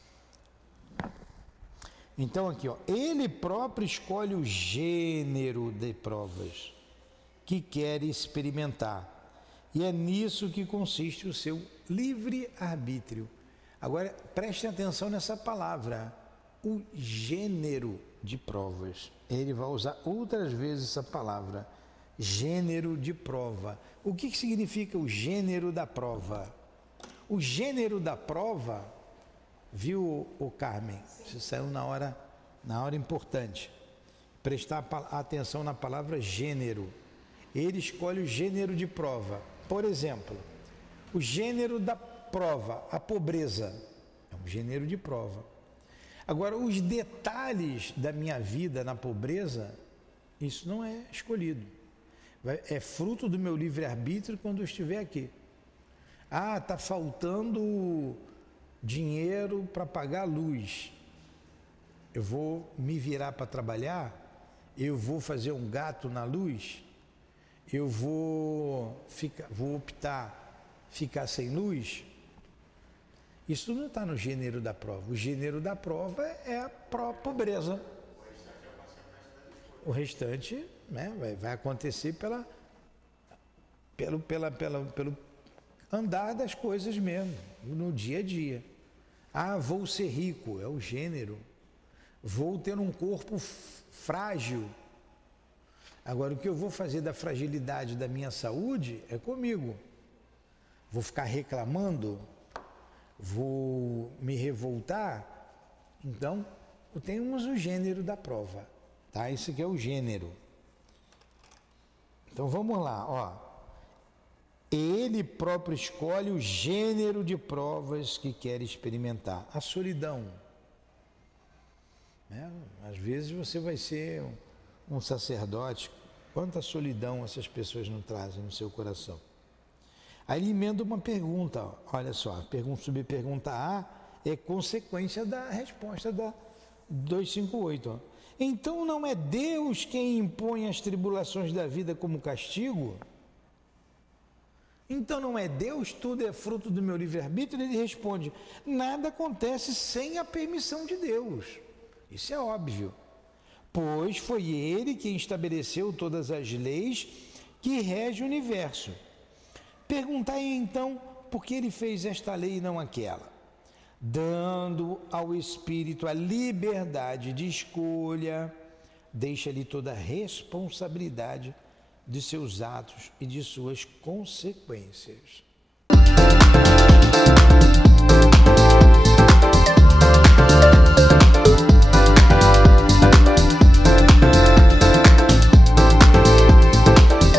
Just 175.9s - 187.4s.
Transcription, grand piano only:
X:1
M:4/4
L:1/16
Q:"Swing 16ths" 1/4=125
K:Am
V:1 name="Grand piano"
z2 [EFAc] z2 [EFAc]3 [EFAc] z [EFAc]3 [EFAc] z2 | z2 [EGAc] z2 [EGAc]3 [EGAc] z2 [EGAc] z [EGAd] z2 | z2 [DFAc] z2 [DFAc]3 [DFAc] z2 [DFAc] z [DFAd] z2 | z2 [DFGB] z2 [DFGB]3 [DFGB] z2 [DFGB] z [DFGd] z2 |
z2 [EFAc] z2 [EFAc]3 [EFAc] z [EFAc]3 [EFAc] z2 | z2 [EGAc] z2 [EGAc]3 [EGAc] z2 [EGAc] z [EGAd] z2 |]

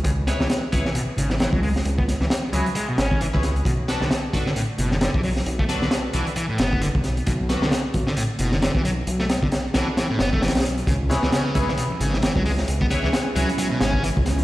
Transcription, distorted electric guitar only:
X:1
M:4/4
L:1/16
Q:"Swing 16ths" 1/4=133
K:C#phr
V:1 name="Distorted electric guitar" clef=bass
C, z2 E, z3 E, B,, z C, E, E, F, G, z | z B, z E, z2 F, z G, B,, C2 E, z3 | B,, z2 D, z3 D, A,, z B,, D, D, E, F, z | z A, z D, z2 E, z E, A,, B,2 D, z3 |
B,, z2 D, z3 D, A,, z B,, D, D, E, F, z | z A, z D, z2 E, z E, A,, B, A, E, z3 | C, z2 E, C,3 E, B,, z C, E, E, F, G, z | z B, z E, z2 F, z F, B,, C2 E, z3 |]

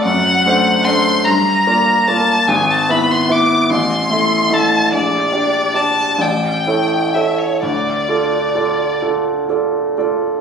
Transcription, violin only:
X:1
M:6/8
L:1/16
Q:3/8=48
K:Dm
V:1 name="Violin"
^f4 c'2 b4 a2 | ^g a =b c' d'2 c'4 a2 | d4 a2 g4 e ^c | d6 z6 |]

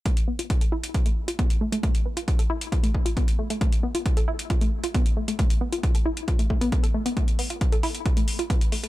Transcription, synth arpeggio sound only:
X:1
M:4/4
L:1/16
Q:1/4=135
K:C
V:1 name="Synth arpeggio sound"
A, z B, F z A E z F A, z F B, z A, A, | A, z B, F z A E z F A, z F B, z A, A, | A, z B, F z A E z F A, z F B, z A, A, | A, z B, F z A E z F A, A, B, A, A A, B, |
A, z B, F z A E z F A, z F B, z A, A, |]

